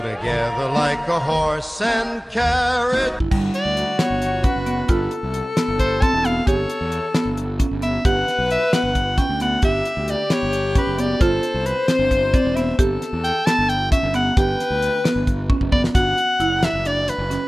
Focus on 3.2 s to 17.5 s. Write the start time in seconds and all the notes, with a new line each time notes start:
3.20 G1, kick
3.31 G1 G3 F#4, kick, crash
3.54 D5, closed hi-hat
3.65 D2
3.77 closed hi-hat
3.99 B3 C#5, snare, closed hi-hat
4.10 G1
4.22 snare, closed hi-hat
4.44 C#4 B4, kick, closed hi-hat
4.56 F#1
4.66 B3, closed hi-hat
4.88 G1 F4 A4, kick, closed hi-hat
5.11 closed hi-hat
5.23 C2
5.34 closed hi-hat
5.57 B3, snare, closed hi-hat
5.68 G1
5.79 C5, kick, closed hi-hat
6.02 C4 A5, kick, closed hi-hat
6.13 E1
6.24 B3 F5, closed hi-hat
6.45 G1 G4 A4 C#5, kick, closed hi-hat
6.70 closed hi-hat
6.81 E2
6.92 closed hi-hat
7.14 B3, snare, closed hi-hat
7.25 G1
7.37 closed hi-hat
7.59 C#4, kick, closed hi-hat
7.71 G1
7.82 B3 E5, closed hi-hat
8.05 G1 G4 B4 F#5, kick, closed hi-hat
8.28 snare, closed hi-hat
8.38 B1
8.50 E5, closed hi-hat
8.73 B3 F#5, snare, closed hi-hat
8.83 G1
8.95 kick, closed hi-hat
9.18 C#4 G5, kick, snare, closed hi-hat
9.29 D2
9.40 B3 F#5, snare, closed hi-hat
9.62 G1 G4 E5, kick, closed hi-hat
9.85 closed hi-hat
9.97 D2
10.08 D5, snare, closed hi-hat
10.30 B3 C#5, snare, closed hi-hat
10.43 G1
10.53 closed hi-hat
10.75 C#4 B4, kick, closed hi-hat
10.87 F#1
10.98 B3 D5, closed hi-hat
11.20 G1 F4 A4 C5, kick, closed hi-hat
11.43 closed hi-hat
11.54 C2
11.66 B4, closed hi-hat
11.87 C4 C5, snare, closed hi-hat
11.99 G1
12.11 kick, snare, closed hi-hat
12.34 C4 D5, kick, closed hi-hat
12.45 E1
12.55 B3 E5, snare, closed hi-hat
12.79 G1 G4 A4, kick, closed hi-hat
13.02 snare, closed hi-hat
13.13 E2
13.24 G5, closed hi-hat
13.46 B3 A5, snare, closed hi-hat
13.59 G1
13.69 G5, closed hi-hat
13.92 C#4 E5, kick, closed hi-hat
14.03 G1
14.14 B3 F#5, closed hi-hat
14.37 G1 G4 B4 G5, kick, closed hi-hat
14.60 snare, closed hi-hat
14.70 D2
14.82 closed hi-hat
15.04 B3, snare, closed hi-hat
15.16 G1
15.27 kick, closed hi-hat
15.50 C#4, kick
15.61 F#1, kick
15.72 B3 D5, kick
15.84 snare
15.95 G1 F#4 F#5, kick, closed hi-hat
16.18 closed hi-hat
16.40 F#1 E4, closed hi-hat
16.63 E5, snare, closed hi-hat
16.73 F#1
16.85 D4 D5, closed hi-hat
17.08 B4, snare, closed hi-hat
17.18 F#1
17.30 C#4, snare, closed hi-hat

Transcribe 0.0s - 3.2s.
together like a horse and carrot.